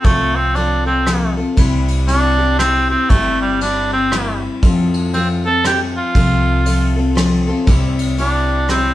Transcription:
0.04 C2 F3 A3 C4 F4 A4, kick, ride
0.35 C4
0.55 F3 C4 D4 F4 A4, ride
0.86 C4 F4 A4
1.06 F3 C4 F4 A4, cross-stick, ride
1.37 C4 F4 A4
1.57 C2 C3 G3 C4 E4 G4, kick, ride
1.88 ride
2.06 G3 C4 D4 E4 G4, ride
2.38 C4 E4 G4
2.58 G3 C4 E4, cross-stick, ride
2.62 G4
2.89 C4 E4 G4
3.09 G1 C3 G3 A3 C4 E4 G4, kick, ride
3.41 G3
3.61 G3 C4 D4 E4 G4, ride
3.92 C4 E4 G4
4.12 G3 C4 E4 G4, cross-stick, ride
4.63 F2 F3 C4 F4 A4, kick, ride
4.94 ride
5.14 F3 C4 F4 A4, ride
5.45 C4 F4 A4
5.64 F3 C4 F4 G4 A4, cross-stick, ride
5.97 F4
6.15 C2 F3 C4 F4 A4, kick, ride
6.65 F3 C4 F4 A4, ride
6.96 C4 F4 A4
7.15 F3 C4 F4 A4, cross-stick, ride
7.47 C4 F4 A4
7.67 C2 C3 G3 C4 E4 G4, kick, ride
7.99 ride
8.17 G3 C4 D4 E4 G4, ride
8.68 G3 C4 E4 G4, cross-stick, ride

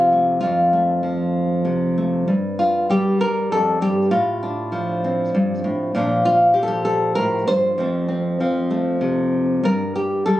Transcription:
Already playing: F2 C3 F3 A3 F4
0.12 A3
0.41 F2 F4
0.73 A3
1.03 F3
1.65 C3
1.98 A3
2.28 G2
2.59 F4
2.90 G3 G4
3.21 A#4
3.52 F2 A4
3.81 G2 G4
4.11 A2 F4
4.43 D4
4.72 F3 D4
5.04 C4
5.35 G2
5.64 A2
5.95 A#2 F3 D4 F4
6.25 F4
6.54 F3 G4
6.63 A4
6.68 G4
6.85 A4
7.15 A2 A#4
7.47 G2 C5
7.78 F2 F3 A3 C4
8.08 C4
8.40 F3 C4
8.71 A3
9.01 C3
9.63 G2 A#4
9.96 G4
10.26 G3 A4

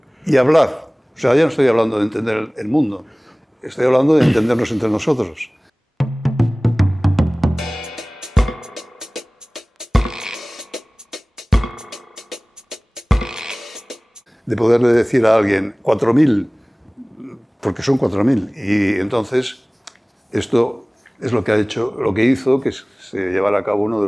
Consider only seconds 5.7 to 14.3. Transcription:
6.00 high tom
6.25 high tom
6.39 mid tom
6.65 mid tom
6.79 mid tom
7.04 mid tom
7.19 floor tom
7.44 floor tom
7.58 crash, cabasa
7.84 cabasa
7.98 closed hi-hat, cabasa
8.23 closed hi-hat, cabasa
8.37 kick, cross-stick, closed hi-hat, cabasa
8.63 cabasa
8.76 closed hi-hat, cabasa
9.01 closed hi-hat, cabasa
9.16 closed hi-hat, cabasa
9.41 cabasa
9.56 closed hi-hat, cabasa
9.80 closed hi-hat, cabasa
9.95 kick, cross-stick, closed hi-hat, cabasa, long guiro
10.20 cabasa
10.34 open hi-hat, cabasa
10.59 closed hi-hat, cabasa
10.74 closed hi-hat, cabasa
10.99 cabasa
11.13 closed hi-hat, cabasa
11.38 closed hi-hat, cabasa
11.52 kick, cross-stick, closed hi-hat, cabasa
11.78 cabasa
11.92 closed hi-hat, cabasa
12.17 closed hi-hat, cabasa
12.32 closed hi-hat, cabasa
12.57 cabasa
12.71 closed hi-hat, cabasa
12.96 closed hi-hat, cabasa
13.11 kick, cross-stick, closed hi-hat, cabasa, long guiro
13.36 cabasa
13.50 open hi-hat, cabasa
13.75 closed hi-hat, cabasa
13.90 closed hi-hat, cabasa
14.16 cabasa

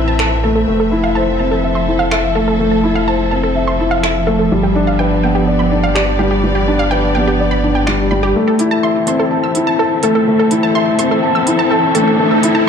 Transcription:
Already playing: A1 E3 A3 C4 E4 B4 E5 A5
0.08 A5
0.19 A4 A5, finger snap
0.44 A3 A4
0.56 A4
0.67 F1 F3 A3
0.80 A4
0.86 A4
0.92 E4
1.04 F5
1.15 C5 A5
1.39 C4 A5
1.51 A4
1.63 E5
1.75 C6
1.87 E4
1.99 F5
2.11 A4 E5, finger snap
2.35 A3 A4
2.48 A4
2.59 A3
2.71 A4
2.84 E4
2.95 F5
3.08 C5 A5
3.31 C4 A5
3.43 A4
3.56 E5
3.68 C6
3.79 E4
3.91 F5
4.03 A4 E5, finger snap
4.27 A3 A4
4.39 A4
4.52 G1 G3
4.63 B3 G4
4.75 D4
4.87 F5
4.99 B4 D5 G5
5.23 B3 G5
5.34 G4
5.48 D5
5.59 B5
5.72 D4
5.83 F5
5.95 G4 D5, finger snap
6.19 G3 G4
6.31 G4
6.44 G3
6.55 G4
6.68 D4
6.79 F5
6.91 B4 G5
7.15 B3 G5
7.28 G4
7.40 D5
7.51 B5
7.64 D4
7.75 G5
7.87 G3 D5, finger snap
8.11 G3 B5
8.23 G4
8.35 E3 A3, riser
8.48 A4
8.59 E4, closed hi-hat
8.71 A5
8.78 C4
8.83 E5 C6
8.94 A4
9.07 C4 C6, closed hi-hat
9.12 E5
9.20 A4
9.31 A5
9.44 E6
9.55 E4, closed hi-hat
9.67 A5
9.79 A4 A5
10.03 A3 A4, closed hi-hat
10.15 A4
10.28 A3
10.39 A4
10.51 E4, closed hi-hat
10.63 A5
10.75 E5 C6
10.99 C4 C6, closed hi-hat
11.11 A4
11.23 A5
11.35 E6
11.47 E4, closed hi-hat
11.59 A5
11.71 A4 A5
11.95 A3 A4, closed hi-hat
12.08 A4
12.19 A3
12.31 A4
12.43 E4, closed hi-hat
12.55 A5

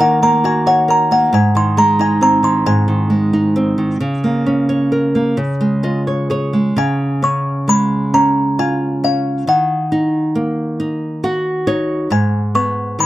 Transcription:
Already playing: A#3 A#4 C#5
0.00 D#3 F#5
0.22 A#3 A#5
0.44 F#4 G#5
0.67 C#5 F#5
0.88 A#4 A#5
1.11 A#3 F#5
1.33 G#2 G#5
1.55 D#3 C6
1.77 G#3 A#5
1.99 D#4 G#5
2.21 C4 A#5
2.43 D#3 C6
2.66 G#2 G#5
2.88 D#3
3.10 G#3
3.33 D#4
3.56 C4
3.78 D#3
4.00 C#3
4.24 A#3
4.46 C#4
4.69 C#5
4.92 A#4
5.15 A#3
5.37 C#3
5.61 G#3
5.83 F4 D#5
6.07 C#5
6.30 G#4 C#5
6.53 G#3
6.76 C#3 G#5
7.22 C#4 C#6
7.68 G#3 B5
8.14 C#4 A#5
8.59 F4 G#5
9.04 C#4 F5
9.47 D#3 F#5
9.92 D#4
10.35 A#3
10.80 D#4
11.24 F#4 F#5
11.67 D#4 C#5
12.10 G#2 G#5
12.55 B3 C#6
12.99 D#3 B5

